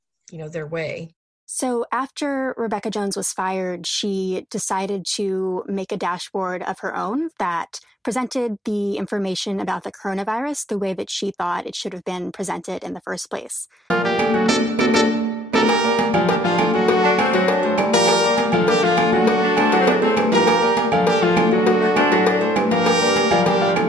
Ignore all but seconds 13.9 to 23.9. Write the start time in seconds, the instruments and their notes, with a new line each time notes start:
Already playing: bassoon A#2, trumpet F4
14.04 grand piano A#3 A#4 D5, trumpet G4, high conga
14.19 bassoon D3, cowbell, high conga, low agogo, claves
14.34 grand piano F#3 F#4 F#5, trumpet F#4, high conga, low agogo
14.49 bassoon D2, grand piano D4 F#4 A4, trumpet A4, cowbell, high conga, high timbale, claves
14.79 bassoon D2, grand piano D4 F#4 A4, trumpet A4, cowbell, high conga, high timbale, claves
14.94 bassoon D2, grand piano D4 F#4 A4, trumpet A4, cowbell, high conga, high timbale, claves
15.53 bassoon D2, grand piano D4 F#4 A4, horn section G4 A#4, trumpet A4, cowbell, high conga, high timbale, claves
15.69 cowbell, high conga, low agogo, claves
15.84 grand piano A#3 A#4 D5, high conga
15.99 cowbell, high conga, low agogo
16.13 grand piano F3 F4 F5, bassoon G3, high conga, low conga, low agogo, claves
16.29 grand piano A#3 A#4 D5, horn section D4 G4, cowbell, high conga, low agogo
16.44 grand piano F3 F4 F5, horn section D4 F4, high conga
16.58 bassoon D3, cowbell, high conga, low timbale, low agogo, claves
16.74 grand piano F#3 F#4 F#5, horn section D4 F#4, low agogo
16.88 grand piano F#3 F#4 F#5, cowbell, high conga
17.03 saxophone section D4, high conga
17.18 grand piano A3 A4 C5, saxophone section C4, cowbell, high conga, low agogo, claves
17.33 bassoon F#3, grand piano F#3 F#4 F#5, cowbell, high conga
17.48 saxophone section D4, cowbell, high conga, low agogo
17.63 grand piano A3 A4 C5, high conga, low agogo
17.78 bassoon G3, cowbell, high conga, low timbale, low agogo, claves
17.93 grand piano F3 F4 F5, horn section G4 A#4, cowbell, high conga
18.07 cowbell, high conga, low agogo, claves
18.23 grand piano A#3 A#4 D5, high conga
18.37 cowbell, high conga, low agogo
18.52 bassoon D3, grand piano F3 F4 F5, high conga, low conga, low agogo, claves
18.67 grand piano A#3 A#4 D5, horn section D4 G4, cowbell, high conga, low agogo
18.83 grand piano F3 F4 F5, horn section D4 F4, high conga
18.97 bassoon D3, cowbell, high conga, low agogo, claves
19.12 grand piano F#3 F#4 F#5, horn section D4 F#4, high conga, low agogo
19.27 grand piano F#3 F#4 F#5, cowbell, high conga
19.43 saxophone section D4, high conga
19.57 grand piano A3 A4 C5, saxophone section D4, cowbell, high conga, low agogo, claves
19.72 bassoon A2, grand piano F#3 F#4 F#5, cowbell, high conga
19.80 saxophone section C4
19.87 saxophone section D4, cowbell, high conga, high timbale, low agogo
20.02 grand piano A3 A4 C5, saxophone section C4, high conga, high timbale, low agogo
20.17 bassoon G2, cowbell, high conga, low agogo, claves
20.32 grand piano F3 F4 F5, horn section G4 A#4, cowbell, high conga, low timbale
20.47 cowbell, high conga, low agogo, claves
20.62 grand piano A#3 A#4 D5, high conga
20.77 cowbell, high conga, low agogo
20.91 bassoon D3, grand piano F3 F4 F5, high conga, low conga, low agogo, claves
21.06 grand piano A#3 A#4 D5, horn section D4 G4, cowbell, high conga, low agogo
21.22 grand piano F3 F4 F5, horn section D4 F4, high conga
21.36 bassoon D3, cowbell, high conga, low timbale, low agogo, claves
21.51 grand piano F#3 F#4 F#5, horn section D4 F#4, low agogo
21.66 grand piano F#3 F#4 F#5, cowbell, high conga
21.81 saxophone section A3, high conga
21.96 grand piano A3 A4 C5, saxophone section D4, cowbell, high conga, low agogo, claves
22.11 bassoon A2, grand piano F#3 F#4 F#5, cowbell, high conga
22.26 saxophone section D4, cowbell, high conga, low agogo
22.41 grand piano A3 A4 C5, high conga, low agogo
22.56 bassoon G2, cowbell, high conga, low timbale, low agogo, claves
22.71 grand piano F3 F4 F5, horn section G4 A#4, cowbell, high conga
22.86 cowbell, high conga, low agogo, claves
23.01 grand piano A#3 A#4 D5, high conga
23.16 cowbell, high conga, low agogo
23.31 grand piano F3 F4 F5, bassoon G3, high conga, low conga, low agogo, claves
23.46 grand piano A#3 A#4 D5, horn section D4 G4, cowbell, high conga, low conga, low agogo
23.61 grand piano F3 F4 F5, high conga
23.76 bassoon D3, cowbell, high conga, low timbale, low agogo, claves